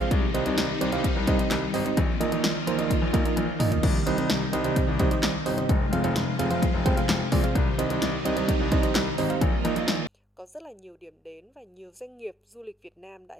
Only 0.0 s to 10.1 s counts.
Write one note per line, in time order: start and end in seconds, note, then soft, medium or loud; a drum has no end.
0.00 1.93 C3 medium
0.00 0.11 C4 medium
0.00 0.11 F4 medium
0.00 0.11 G#4 medium
0.00 0.11 C5 medium
0.00 0.11 F5 medium
0.00 closed hi-hat medium
0.11 0.22 C2 loud
0.11 5.65 D#3 medium
0.11 1.95 G3 medium
0.11 1.95 D#4 medium
0.11 kick loud
0.11 closed hi-hat medium
0.34 0.45 C2 loud
0.34 0.44 C4 medium
0.34 0.44 D#4 medium
0.34 0.44 G4 medium
0.34 0.44 C5 medium
0.34 0.44 D#5 loud
0.34 closed hi-hat medium
0.46 0.56 C2 loud
0.46 0.66 C4 medium
0.46 0.66 D#4 medium
0.46 0.66 G4 medium
0.46 0.66 C5 medium
0.46 0.66 D#5 medium
0.46 closed hi-hat medium
0.58 0.68 C2 loud
0.58 snare loud
0.58 closed hi-hat medium
0.81 0.91 C2 loud
0.81 0.91 C4 medium
0.81 0.91 D#4 medium
0.81 0.91 G4 medium
0.81 0.91 C5 medium
0.81 0.91 D5 loud
0.81 closed hi-hat medium
0.92 1.03 C2 loud
0.92 1.12 C4 medium
0.92 1.12 D#4 medium
0.92 1.12 G4 medium
0.92 1.12 C5 medium
0.92 1.12 F5 medium
0.92 closed hi-hat medium
1.04 kick medium
1.04 closed hi-hat medium
1.16 1.26 C2 loud
1.27 1.38 C2 loud
1.27 1.37 C4 medium
1.27 1.37 D#4 medium
1.27 1.37 G4 medium
1.27 1.37 C5 medium
1.27 1.37 D#5 loud
1.27 kick loud
1.27 closed hi-hat medium
1.39 1.59 C4 medium
1.39 1.59 D#4 medium
1.39 1.59 G4 medium
1.39 1.59 C5 medium
1.39 1.59 D#5 medium
1.39 closed hi-hat medium
1.51 1.61 C2 loud
1.51 snare loud
1.51 clap loud
1.51 closed hi-hat medium
1.74 1.85 G#1 loud
1.74 1.84 C4 medium
1.74 1.84 D#4 medium
1.74 1.84 G4 medium
1.74 1.84 C5 medium
1.74 1.84 D#5 loud
1.74 open hi-hat medium
1.86 1.97 C4 medium
1.86 1.97 D#4 medium
1.86 1.97 G4 medium
1.86 1.97 C5 medium
1.86 1.97 D#5 medium
1.86 closed hi-hat soft
1.97 2.08 A#1 loud
1.97 3.82 F3 medium
1.97 3.82 A#3 medium
1.97 3.82 F4 medium
1.97 kick loud
1.97 closed hi-hat medium
2.20 2.30 A#1 loud
2.20 2.30 A#3 medium
2.20 2.30 D#4 medium
2.20 2.30 F4 medium
2.20 2.30 A#4 medium
2.20 2.30 D#5 loud
2.20 closed hi-hat medium
2.32 2.42 A#1 loud
2.32 2.52 A#3 medium
2.32 2.52 D#4 medium
2.32 2.52 F4 medium
2.32 2.52 A#4 medium
2.32 2.52 D#5 medium
2.32 closed hi-hat medium
2.44 2.54 A#1 loud
2.44 snare loud
2.44 closed hi-hat medium
2.67 2.77 A#1 medium
2.67 2.77 A#3 medium
2.67 2.77 D#4 medium
2.67 2.77 F4 medium
2.67 2.77 A#4 medium
2.67 2.77 C5 loud
2.67 closed hi-hat medium
2.78 2.89 A#1 medium
2.78 2.98 A#3 medium
2.78 2.98 D#4 medium
2.78 2.98 F4 medium
2.78 2.98 A#4 medium
2.78 2.98 D#5 medium
2.78 closed hi-hat medium
2.90 kick medium
2.90 closed hi-hat medium
3.02 3.12 A#1 medium
3.13 3.24 A#1 loud
3.13 3.23 A#3 medium
3.13 3.23 D#4 medium
3.13 3.23 F4 medium
3.13 3.23 A#4 medium
3.13 3.23 D#5 loud
3.13 kick loud
3.13 closed hi-hat medium
3.25 3.45 A#3 medium
3.25 3.45 D#4 medium
3.25 3.45 F4 medium
3.25 3.45 A#4 medium
3.25 3.45 D#5 medium
3.25 closed hi-hat medium
3.36 3.47 A#1 loud
3.36 closed hi-hat medium
3.36 high tom medium
3.60 3.70 A#1 loud
3.60 3.70 A#3 medium
3.60 3.70 D#4 medium
3.60 3.70 F4 medium
3.60 3.70 A#4 medium
3.60 3.70 D#5 loud
3.60 mid tom medium
3.60 open hi-hat medium
3.72 3.83 A#3 medium
3.72 3.83 D#4 medium
3.72 3.83 F4 medium
3.72 3.83 A#4 medium
3.72 3.83 D#5 medium
3.72 closed hi-hat soft
3.72 floor tom loud
3.83 3.94 C2 loud
3.83 9.38 C3 medium
3.83 5.68 G3 medium
3.83 5.68 D#4 medium
3.83 kick loud
3.83 crash medium
4.06 4.16 C2 loud
4.06 4.16 C4 medium
4.06 4.16 D#4 medium
4.06 4.16 G4 medium
4.06 4.16 C5 medium
4.06 4.16 D#5 medium
4.06 closed hi-hat medium
4.18 4.28 C2 medium
4.18 4.38 C4 medium
4.18 4.38 D#4 medium
4.18 4.38 G4 medium
4.18 4.38 C5 medium
4.18 4.38 D#5 medium
4.18 closed hi-hat medium
4.29 4.40 C2 loud
4.29 snare loud
4.29 closed hi-hat medium
4.53 4.63 C2 loud
4.53 4.63 C4 medium
4.53 4.63 D#4 medium
4.53 4.63 G4 medium
4.53 4.63 C5 medium
4.53 4.63 D#5 loud
4.53 closed hi-hat medium
4.64 4.75 C2 loud
4.64 4.84 C4 medium
4.64 4.84 D#4 medium
4.64 4.84 G4 medium
4.64 4.84 C5 medium
4.64 4.84 D#5 medium
4.64 closed hi-hat medium
4.76 kick medium
4.76 closed hi-hat medium
4.88 4.98 C2 loud
4.99 5.10 C2 loud
4.99 5.09 C4 medium
4.99 5.09 D#4 medium
4.99 5.09 G4 medium
4.99 5.09 C5 medium
4.99 5.09 D#5 loud
4.99 kick loud
4.99 closed hi-hat medium
5.11 5.31 C4 medium
5.11 5.31 D#4 medium
5.11 5.31 G4 medium
5.11 5.31 C5 medium
5.11 5.31 D#5 medium
5.11 closed hi-hat medium
5.23 5.33 C2 loud
5.23 snare loud
5.23 clap loud
5.23 closed hi-hat medium
5.46 5.57 G1 medium
5.46 5.56 C4 medium
5.46 5.56 D#4 medium
5.46 5.56 G4 medium
5.46 5.56 C5 medium
5.46 5.56 D#5 loud
5.46 open hi-hat medium
5.58 5.69 C4 medium
5.58 5.69 D#4 medium
5.58 5.69 G4 medium
5.58 5.69 C5 medium
5.58 5.69 D#5 medium
5.58 closed hi-hat soft
5.69 5.80 F1 loud
5.69 7.53 F3 medium
5.69 7.53 G#3 medium
5.69 7.53 F4 medium
5.69 kick loud
5.69 closed hi-hat medium
5.92 6.02 F1 loud
5.92 6.02 C4 medium
5.92 6.02 F4 medium
5.92 6.02 G#4 medium
5.92 6.02 C5 medium
5.92 6.02 F5 loud
5.92 closed hi-hat medium
6.04 6.14 F1 loud
6.04 6.24 C4 medium
6.04 6.24 F4 medium
6.04 6.24 G#4 medium
6.04 6.24 C5 medium
6.04 6.24 F5 medium
6.04 closed hi-hat medium
6.16 6.26 F1 medium
6.16 snare loud
6.16 closed hi-hat medium
6.39 6.49 F1 loud
6.39 6.49 C4 medium
6.39 6.49 F4 medium
6.39 6.49 G#4 medium
6.39 6.49 C5 medium
6.39 6.49 F5 loud
6.39 closed hi-hat medium
6.51 6.61 F1 loud
6.51 6.70 C4 medium
6.51 6.70 F4 medium
6.51 6.70 G#4 medium
6.51 6.70 C5 medium
6.51 6.70 F5 medium
6.51 closed hi-hat medium
6.62 kick medium
6.62 closed hi-hat medium
6.74 6.84 F1 loud
6.86 6.96 F1 loud
6.86 6.95 C4 medium
6.86 6.95 F4 medium
6.86 6.95 G#4 medium
6.86 6.95 C5 medium
6.86 6.95 G5 loud
6.86 kick loud
6.86 closed hi-hat medium
6.97 7.17 C4 medium
6.97 7.17 F4 medium
6.97 7.17 G#4 medium
6.97 7.17 C5 medium
6.97 7.17 F5 medium
6.97 closed hi-hat medium
7.09 7.20 F1 loud
7.09 snare loud
7.09 clap loud
7.09 closed hi-hat medium
7.32 7.43 A#1 loud
7.32 7.42 C4 medium
7.32 7.42 F4 medium
7.32 7.42 G#4 medium
7.32 7.42 C5 medium
7.32 7.42 D5 loud
7.32 kick loud
7.32 open hi-hat medium
7.44 7.55 C4 medium
7.44 7.55 F4 medium
7.44 7.55 G#4 medium
7.44 7.55 C5 medium
7.44 7.55 F5 medium
7.44 closed hi-hat medium
7.55 7.66 C2 loud
7.55 10.07 D#3 medium
7.55 9.40 G3 medium
7.55 9.40 D#4 medium
7.55 kick loud
7.55 closed hi-hat medium
7.78 7.89 C2 loud
7.78 7.88 C4 medium
7.78 7.88 D#4 medium
7.78 7.88 G4 medium
7.78 7.88 C5 medium
7.78 7.88 D#5 loud
7.78 closed hi-hat medium
7.90 8.00 C2 loud
7.90 8.10 C4 medium
7.90 8.10 D#4 medium
7.90 8.10 G4 medium
7.90 8.10 C5 medium
7.90 8.10 D#5 medium
7.90 closed hi-hat medium
8.02 8.13 C2 loud
8.02 snare loud
8.02 closed hi-hat medium
8.25 8.35 C2 loud
8.25 8.35 C4 medium
8.25 8.35 D#4 medium
8.25 8.35 G4 medium
8.25 8.35 C5 medium
8.25 8.35 D#5 loud
8.25 closed hi-hat medium
8.37 8.47 C2 loud
8.37 8.56 C4 medium
8.37 8.56 D#4 medium
8.37 8.56 G4 medium
8.37 8.56 C5 medium
8.37 8.56 D#5 medium
8.37 closed hi-hat medium
8.48 kick medium
8.48 closed hi-hat medium
8.60 8.70 C2 loud
8.72 8.82 C2 loud
8.72 8.81 C4 medium
8.72 8.81 D#4 medium
8.72 8.81 G4 medium
8.72 8.81 C5 medium
8.72 8.81 D#5 loud
8.72 kick loud
8.72 closed hi-hat medium
8.83 9.03 C4 medium
8.83 9.03 D#4 medium
8.83 9.03 G4 medium
8.83 9.03 C5 medium
8.83 9.03 D#5 medium
8.83 closed hi-hat medium
8.95 9.06 C2 loud
8.95 snare loud
8.95 clap loud
8.95 closed hi-hat medium
9.18 9.29 G#1 medium
9.18 9.28 C4 medium
9.18 9.28 D#4 medium
9.18 9.28 G4 medium
9.18 9.28 C5 medium
9.18 9.28 D#5 loud
9.18 open hi-hat medium
9.30 9.41 C4 medium
9.30 9.41 D#4 medium
9.30 9.41 G4 medium
9.30 9.41 C5 medium
9.30 9.41 F5 medium
9.30 closed hi-hat soft
9.41 9.52 A#1 loud
9.41 10.07 F3 medium
9.41 10.07 A#3 medium
9.41 10.07 F4 medium
9.41 kick loud
9.41 closed hi-hat medium
9.65 9.75 A#1 loud
9.65 9.74 A#3 medium
9.65 9.74 D#4 medium
9.65 9.74 F4 medium
9.65 9.74 A#4 medium
9.65 9.74 D#5 medium
9.65 closed hi-hat medium
9.76 9.86 A#1 loud
9.76 9.96 A#3 medium
9.76 9.96 D#4 medium
9.76 9.96 F4 medium
9.76 9.96 A#4 medium
9.76 9.96 D#5 medium
9.76 closed hi-hat medium
9.88 9.98 A#1 loud
9.88 snare loud
9.88 closed hi-hat medium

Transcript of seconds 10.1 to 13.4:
Có rất là nhiều điểm đến và nhiều doanh nghiệp du lịch Việt Nam đã